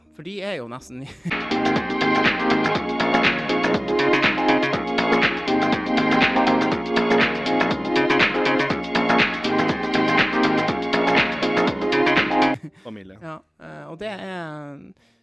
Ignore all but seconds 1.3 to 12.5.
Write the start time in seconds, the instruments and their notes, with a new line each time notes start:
Already playing: slap bass D#2, violin section G#3 F5 C#6
1.40 closed hi-hat, shaker
1.50 slap bass G#1, reed electric piano A#3 C4 D#4 G4, violin section G5 C6, open hi-hat
1.65 slap bass G#1, closed hi-hat, shaker
1.76 slap bass G#2, kick, closed hi-hat, shaker
1.89 reed electric piano A#3 C4 D#4 G4, muted slap bass stroke, closed hi-hat, shaker
2.01 slap bass G#1, open hi-hat
2.15 slap bass G#1, closed hi-hat, shaker
2.25 slap bass G#2, kick, clap, closed hi-hat, shaker
2.39 reed electric piano A#3 C4 D#4 G4, closed hi-hat, shaker
2.50 slap bass G#1, open hi-hat
2.64 slap bass G#1, closed hi-hat, shaker
2.74 slap bass D#2, reed electric piano A#3 C#4 F4 G#4, violin section F5 C#6, kick, closed hi-hat, shaker
2.89 closed hi-hat, shaker
3.00 slap bass A#1, open hi-hat
3.13 slap bass A#1, reed electric piano A#3 C#4 F4 G#4, closed hi-hat, shaker
3.25 slap bass D#2, kick, clap, closed hi-hat, shaker
3.39 closed hi-hat, shaker
3.49 slap bass A#1, reed electric piano C4 D#4 F4 G#4, open hi-hat
3.63 slap bass A#1, closed hi-hat, shaker
3.74 slap bass C#2, violin section F4 D#5 C6, kick, closed hi-hat, shaker
3.88 reed electric piano C4 D#4 F4 G#4, closed hi-hat, shaker
3.99 slap bass C#3, open hi-hat
4.13 slap bass C#3, closed hi-hat, shaker
4.24 slap bass C#2, kick, clap, closed hi-hat, shaker
4.37 reed electric piano C4 D#4 F4 G#4, closed hi-hat, shaker
4.48 slap bass C#3, open hi-hat
4.63 slap bass C#3, closed hi-hat, shaker
4.72 slap bass D#2, reed electric piano A#3 C#4 F4 G#4, violin section G#4 F5 C#6, kick, closed hi-hat, shaker
4.87 closed hi-hat, shaker
4.98 slap bass A#1, open hi-hat
5.11 slap bass A#1, reed electric piano A#3 C#4 F4 G#4, closed hi-hat, shaker
5.23 slap bass D#2, kick, clap, closed hi-hat, shaker
5.37 closed hi-hat, shaker
5.47 slap bass G#1, violin section G#3 G5 C6, reed electric piano A#3 C4 D#4 G4, open hi-hat
5.62 slap bass G#1, closed hi-hat, shaker
5.72 slap bass G#2, kick, closed hi-hat, shaker
5.86 reed electric piano A#3 C4 D#4 G4, muted slap bass stroke, closed hi-hat, shaker
5.97 slap bass G#1, open hi-hat
6.11 slap bass G#1, closed hi-hat, shaker
6.21 reed electric piano A#3 C4 D#4 G4, kick, clap, closed hi-hat, shaker
6.35 reed electric piano A#3 C4 D#4 G4, closed hi-hat, shaker
6.46 slap bass G#1, reed electric piano A#3 C4 D#4 G4, open hi-hat
6.61 slap bass G#1, closed hi-hat, shaker
6.71 slap bass D#2, reed electric piano A#3 C#4 F4 G#4, violin section G#4 F5 C#6, kick, closed hi-hat, maracas, shaker
6.86 closed hi-hat, maracas, shaker
6.96 slap bass A#1, open hi-hat, maracas
7.10 slap bass A#1, reed electric piano A#3 C#4 F4 G#4, closed hi-hat, shaker, maracas
7.21 slap bass D#2, kick, clap, closed hi-hat, maracas, shaker
7.34 closed hi-hat, maracas, shaker
7.45 slap bass A#1, reed electric piano C4 D#4 F4 G#4, open hi-hat, maracas
7.60 slap bass A#1, closed hi-hat, maracas, shaker
7.71 slap bass C#2, violin section F4 D#5 C6, kick, closed hi-hat, maracas, shaker
7.84 reed electric piano C4 D#4 F4 G#4, closed hi-hat, maracas, shaker
7.96 slap bass C#3, open hi-hat, maracas
8.09 slap bass C#3, closed hi-hat, maracas, shaker
8.20 slap bass C#2, kick, clap, closed hi-hat, maracas, shaker
8.34 reed electric piano C4 D#4 F4 G#4, closed hi-hat, maracas, shaker
8.45 slap bass C#3, open hi-hat, maracas
8.59 slap bass C#3, closed hi-hat, maracas, shaker
8.69 slap bass D#2, violin section G#3 F5 C#6, reed electric piano A#3 C#4 F4 G#4, kick, closed hi-hat, maracas, shaker
8.83 closed hi-hat, maracas, shaker
8.95 slap bass A#1, open hi-hat, maracas
9.08 slap bass A#1, reed electric piano A#3 C#4 F4 G#4, closed hi-hat, maracas, shaker
9.19 slap bass D#2, kick, clap, closed hi-hat, maracas, shaker
9.33 closed hi-hat, maracas, shaker
9.44 slap bass G#1, reed electric piano A#3 C4 D#4 G4, violin section G5 C6, open hi-hat, maracas
9.58 slap bass G#1, closed hi-hat, maracas, shaker
9.68 slap bass G#2, kick, closed hi-hat, maracas, shaker
9.83 reed electric piano A#3 C4 D#4 G4, muted slap bass stroke, closed hi-hat, maracas, shaker
9.93 slap bass G#1, open hi-hat, maracas
10.07 slap bass G#1, closed hi-hat, maracas, shaker
10.19 slap bass G#2, kick, clap, closed hi-hat, maracas, shaker
10.32 reed electric piano A#3 C4 D#4 G4, closed hi-hat, shaker, maracas
10.43 slap bass G#1, open hi-hat, maracas
10.58 slap bass G#1, closed hi-hat, maracas, shaker
10.68 slap bass D#2, reed electric piano A#3 C#4 F4 G#4, violin section F5 C#6, kick, closed hi-hat, maracas, shaker
10.82 closed hi-hat, shaker, maracas
10.93 slap bass A#1, open hi-hat, maracas
11.06 slap bass A#1, reed electric piano A#3 C#4 F4 G#4, closed hi-hat, maracas, shaker
11.18 slap bass D#2, kick, clap, closed hi-hat, maracas, shaker
11.32 closed hi-hat, maracas, shaker
11.42 slap bass A#1, reed electric piano C4 D#4 F4 G#4, open hi-hat, maracas
11.56 slap bass A#1, closed hi-hat, maracas, shaker
11.67 slap bass C#2, violin section F4 D#5 C6, kick, closed hi-hat, maracas, shaker
11.81 reed electric piano C4 D#4 F4 G#4, closed hi-hat, maracas, shaker
11.92 slap bass C#3, open hi-hat, maracas
12.06 slap bass C#3, closed hi-hat, maracas, shaker
12.17 slap bass C#2, kick, clap, closed hi-hat, maracas, shaker
12.30 reed electric piano C4 D#4 F4 G#4, closed hi-hat, maracas, shaker
12.42 slap bass C#3, open hi-hat, maracas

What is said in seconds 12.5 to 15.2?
familie. Ja, eh, og det er